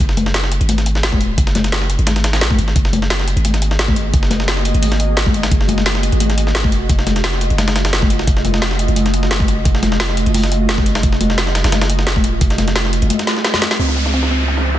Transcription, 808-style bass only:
0.00 F#1
0.61 G#1
1.12 D#1
1.38 F#1
1.99 G#1
2.41 A#1
2.58 G#1
2.76 F#1
3.36 G#1
4.14 F#1
4.74 G#1
5.51 F#1
6.12 G#1
6.64 F1
6.89 F1
7.50 F#1
8.27 F1
8.88 F#1
9.65 F1
10.26 F#1
11.03 F1
11.64 F#1
12.16 D#1
12.41 F1
13.02 F#1
13.79 C#2

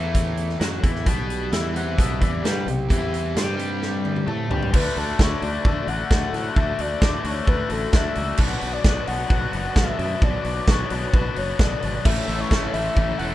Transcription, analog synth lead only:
1.76 F#5
2.01 E5
2.23 D5
2.46 B4
2.70 G4
4.76 B4
4.97 A4
5.22 C#5
5.43 D5
5.88 F#5
6.10 F#5
6.56 E5
6.81 D5
7.03 D5
7.26 C#5
7.49 B4
7.72 A4
7.95 E5
8.40 F#5
8.73 D5
9.08 F#5
9.77 E5
10.24 D5
10.70 C#5
10.91 C#5
11.14 B4
11.37 C#5
11.60 D5
12.05 E5
12.40 C#5
12.73 E5
13.19 F#5

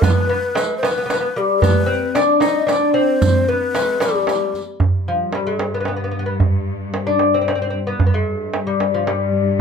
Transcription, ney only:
0.04 B4
0.78 C5
0.84 B4
1.38 G4
1.63 B4
2.43 D#5
2.68 D5
2.95 C5
3.49 B4
4.02 G4

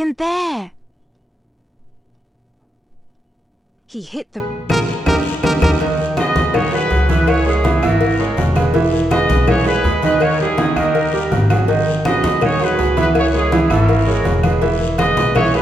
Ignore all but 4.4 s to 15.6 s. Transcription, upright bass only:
4.69 A#1
5.06 D#2
5.43 D#2
5.62 D#2
6.35 D#2
6.91 C#2
7.82 G#1
8.38 E1
9.29 B1
9.84 D#2
10.76 D#2
11.32 G#1
12.23 D#2
12.78 C#2
13.70 G#1
14.25 E1
15.17 B1

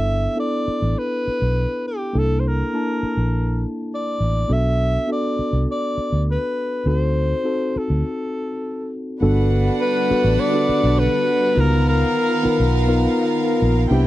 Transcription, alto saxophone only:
Already playing: E5
0.40 D5
0.98 B4
1.87 G4
2.18 A4
2.40 C5
2.48 A#4
3.95 D5
4.53 E5
5.12 D5
5.71 D5
6.31 B4
6.87 C5
7.78 A4
9.81 B4
10.40 D5
10.99 B4
11.60 A#4
11.88 A#4

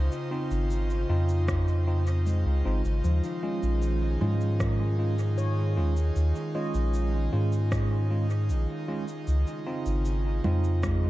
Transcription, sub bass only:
0.51 G#1
1.09 F2
2.46 C#2
2.65 G#1
2.85 G#1
3.04 D#2
3.63 A#1
4.21 G#2
5.77 D#2
6.16 D#2
6.74 A#1
7.33 G#2
8.49 A#1
9.27 C#2
9.86 G#1
10.44 F2

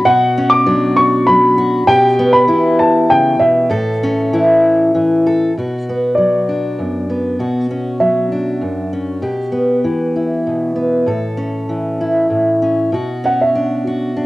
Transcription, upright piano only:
0.05 F#5
0.50 D6
0.96 C#6
1.27 B5
1.87 G5
2.33 B5
2.79 A5
3.10 G5
3.40 E5
6.15 D5
8.00 E5
13.26 F#5
13.41 E5

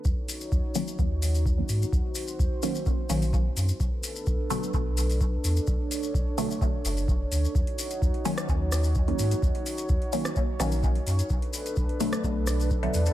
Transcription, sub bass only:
0.05 D#2
0.52 D#2
0.99 D#2
1.69 G#2
1.93 D#2
2.39 D#2
3.10 A#1
3.57 F#2
3.80 B1
4.27 B1
4.74 B1
5.44 E2
5.68 B1
6.14 B1
6.85 F#1
7.32 D2
7.55 D#2
8.02 D#2
8.49 D#2
9.19 G#2
9.43 D#2
9.89 D#2
10.60 A#1
11.07 F#2
11.30 B1
11.77 B1
12.24 B1
12.94 E2

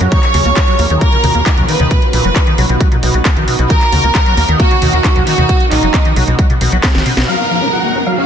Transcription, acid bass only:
0.00 F#3
0.12 D#3
0.34 C#3
0.45 A#3
0.57 D#4
0.68 F#3
0.79 A#3
0.90 D#3
1.01 A#3
1.13 C#3
1.24 D#3
1.35 A#3
1.46 D#4
1.57 F#3
1.68 D#3
1.80 D#3
1.91 B2
2.13 A#2
2.24 F#3
2.36 B3
2.47 D#3
2.58 F#3
2.69 B2
2.80 F#3
2.92 A#2
3.03 B2
3.14 F#3
3.25 B3
3.36 D#3
3.48 B2
3.59 B2
3.70 D#3
3.92 C#3
4.04 A#3
4.15 D#4
4.26 F#3
4.37 A#3
4.48 D#3
4.60 A#3
4.71 C#3
4.82 D#3
4.93 A#3
5.04 D#4
5.16 F#3
5.27 D#3
5.38 D#3
5.49 B2
5.72 A#2
5.83 F#3
5.94 B3
6.05 D#3
6.16 F#3
6.28 B2
6.39 F#3
6.50 A#2
6.61 B2
6.72 F#3
6.83 B3
6.95 D#3
7.06 B2
7.17 B2
7.28 F#3
7.51 F3
7.62 C#4
7.73 F#4
7.84 A#3
7.95 C#4
8.07 F#3
8.18 C#4

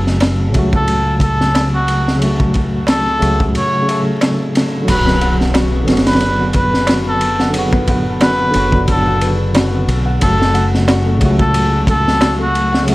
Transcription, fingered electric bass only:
Already playing: F#1
0.56 C#2
3.22 C#2
4.89 B1
5.89 F#1
8.55 F#1
9.88 B1
10.22 F#1
11.22 C#2

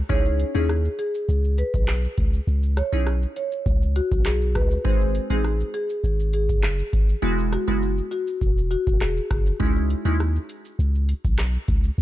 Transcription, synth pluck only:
0.09 C#4 D#4 E4 G#4
0.55 C#4 D#4 E4 G#4
2.92 C#4 D#4 E4 G#4
4.85 G#3 C4 D#4 G#4
5.30 G#3 C4 D#4 G#4
7.22 G#3 B3 E4 F#4
7.68 G#3 B3 E4 F#4
9.60 G#3 C#4 D#4 E4
10.05 G#3 C#4 D#4 E4

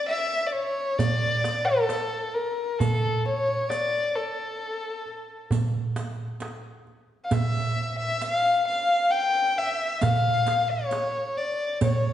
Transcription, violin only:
0.09 E5
0.46 D5
0.52 C#5
0.98 D5
1.65 A4
2.34 A#4
2.79 A4
3.25 C#5
3.69 D5
4.16 A4
7.24 F5
7.33 E5
7.98 E5
8.22 F5
8.67 F5
9.10 G5
9.57 E5
10.01 F5
10.70 C#5
11.37 D5
11.83 C#5

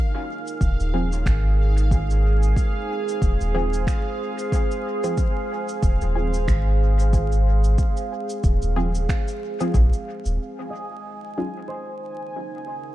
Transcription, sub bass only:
0.61 D#1
0.80 D#1
1.26 G#1
3.22 D#1
3.41 D#1
5.83 D#1
6.02 D#1
6.48 G#1
8.44 D#1
8.63 D#1
9.74 A#1
10.25 D#1

